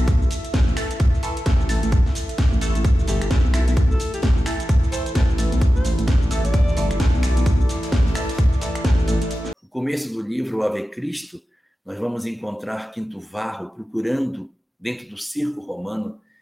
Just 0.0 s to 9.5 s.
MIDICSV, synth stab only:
0, 0, Header, 1, 2, 480
1, 0, Start_track
1, 0, Tempo, 461538
1, 1040, Time_signature, 4, 2, 24, 8
1, 9910, End_track
2, 0, Start_track
2, 0, Title_t, "Synth stab"
2, 0, Program_c, 0, 62
2, 800, Note_on_c, 0, 52, 93
2, 800, Note_on_c, 0, 57, 87
2, 800, Note_on_c, 0, 69, 103
2, 913, Note_off_c, 0, 52, 0
2, 913, Note_off_c, 0, 57, 0
2, 913, Note_off_c, 0, 69, 0
2, 1280, Note_on_c, 0, 52, 92
2, 1280, Note_on_c, 0, 57, 82
2, 1280, Note_on_c, 0, 69, 99
2, 1393, Note_off_c, 0, 52, 0
2, 1393, Note_off_c, 0, 57, 0
2, 1393, Note_off_c, 0, 69, 0
2, 1520, Note_on_c, 0, 52, 88
2, 1520, Note_on_c, 0, 57, 77
2, 1520, Note_on_c, 0, 69, 94
2, 1633, Note_off_c, 0, 52, 0
2, 1633, Note_off_c, 0, 57, 0
2, 1633, Note_off_c, 0, 69, 0
2, 1760, Note_on_c, 0, 52, 69
2, 1760, Note_on_c, 0, 57, 67
2, 1760, Note_on_c, 0, 69, 81
2, 1873, Note_off_c, 0, 52, 0
2, 1873, Note_off_c, 0, 57, 0
2, 1873, Note_off_c, 0, 69, 0
2, 2719, Note_on_c, 0, 52, 102
2, 2719, Note_on_c, 0, 57, 96
2, 2719, Note_on_c, 0, 69, 112
2, 2888, Note_off_c, 0, 52, 0
2, 2888, Note_off_c, 0, 57, 0
2, 2888, Note_off_c, 0, 69, 0
2, 3199, Note_on_c, 0, 52, 89
2, 3199, Note_on_c, 0, 57, 82
2, 3199, Note_on_c, 0, 69, 101
2, 3313, Note_off_c, 0, 52, 0
2, 3313, Note_off_c, 0, 57, 0
2, 3313, Note_off_c, 0, 69, 0
2, 3440, Note_on_c, 0, 52, 87
2, 3440, Note_on_c, 0, 57, 77
2, 3440, Note_on_c, 0, 69, 94
2, 3553, Note_off_c, 0, 52, 0
2, 3553, Note_off_c, 0, 57, 0
2, 3553, Note_off_c, 0, 69, 0
2, 3680, Note_on_c, 0, 52, 69
2, 3680, Note_on_c, 0, 57, 65
2, 3680, Note_on_c, 0, 69, 81
2, 3793, Note_off_c, 0, 52, 0
2, 3793, Note_off_c, 0, 57, 0
2, 3793, Note_off_c, 0, 69, 0
2, 4639, Note_on_c, 0, 52, 96
2, 4639, Note_on_c, 0, 57, 83
2, 4640, Note_on_c, 0, 69, 104
2, 4753, Note_off_c, 0, 52, 0
2, 4753, Note_off_c, 0, 57, 0
2, 4753, Note_off_c, 0, 69, 0
2, 5119, Note_on_c, 0, 52, 88
2, 5119, Note_on_c, 0, 57, 82
2, 5119, Note_on_c, 0, 69, 94
2, 5233, Note_off_c, 0, 52, 0
2, 5233, Note_off_c, 0, 57, 0
2, 5233, Note_off_c, 0, 69, 0
2, 5359, Note_on_c, 0, 52, 89
2, 5359, Note_on_c, 0, 57, 80
2, 5359, Note_on_c, 0, 69, 97
2, 5473, Note_off_c, 0, 52, 0
2, 5473, Note_off_c, 0, 57, 0
2, 5473, Note_off_c, 0, 69, 0
2, 5600, Note_on_c, 0, 52, 74
2, 5600, Note_on_c, 0, 57, 70
2, 5600, Note_on_c, 0, 69, 80
2, 5713, Note_off_c, 0, 52, 0
2, 5713, Note_off_c, 0, 57, 0
2, 5713, Note_off_c, 0, 69, 0
2, 6560, Note_on_c, 0, 52, 100
2, 6560, Note_on_c, 0, 57, 91
2, 6560, Note_on_c, 0, 69, 105
2, 6673, Note_off_c, 0, 52, 0
2, 6673, Note_off_c, 0, 57, 0
2, 6673, Note_off_c, 0, 69, 0
2, 7040, Note_on_c, 0, 52, 89
2, 7040, Note_on_c, 0, 57, 83
2, 7040, Note_on_c, 0, 69, 104
2, 7153, Note_off_c, 0, 52, 0
2, 7153, Note_off_c, 0, 57, 0
2, 7153, Note_off_c, 0, 69, 0
2, 7279, Note_on_c, 0, 57, 80
2, 7279, Note_on_c, 0, 69, 101
2, 7280, Note_on_c, 0, 52, 85
2, 7393, Note_off_c, 0, 52, 0
2, 7393, Note_off_c, 0, 57, 0
2, 7393, Note_off_c, 0, 69, 0
2, 7520, Note_on_c, 0, 69, 80
2, 7521, Note_on_c, 0, 52, 70
2, 7521, Note_on_c, 0, 57, 63
2, 7633, Note_off_c, 0, 69, 0
2, 7634, Note_off_c, 0, 52, 0
2, 7634, Note_off_c, 0, 57, 0
2, 8480, Note_on_c, 0, 69, 105
2, 8481, Note_on_c, 0, 52, 91
2, 8481, Note_on_c, 0, 57, 91
2, 8594, Note_off_c, 0, 52, 0
2, 8594, Note_off_c, 0, 57, 0
2, 8594, Note_off_c, 0, 69, 0
2, 8960, Note_on_c, 0, 52, 89
2, 8960, Note_on_c, 0, 57, 83
2, 8961, Note_on_c, 0, 69, 99
2, 9073, Note_off_c, 0, 52, 0
2, 9073, Note_off_c, 0, 57, 0
2, 9074, Note_off_c, 0, 69, 0
2, 9200, Note_on_c, 0, 52, 88
2, 9200, Note_on_c, 0, 57, 84
2, 9200, Note_on_c, 0, 69, 98
2, 9313, Note_off_c, 0, 52, 0
2, 9313, Note_off_c, 0, 57, 0
2, 9314, Note_off_c, 0, 69, 0
2, 9440, Note_on_c, 0, 52, 70
2, 9440, Note_on_c, 0, 57, 65
2, 9440, Note_on_c, 0, 69, 82
2, 9553, Note_off_c, 0, 52, 0
2, 9553, Note_off_c, 0, 57, 0
2, 9553, Note_off_c, 0, 69, 0
2, 9910, End_track
0, 0, End_of_file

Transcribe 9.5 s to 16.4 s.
O começo do livro O Ave Cristo nós vamos encontrar Quinto Varro procurando, dentro do circo romano,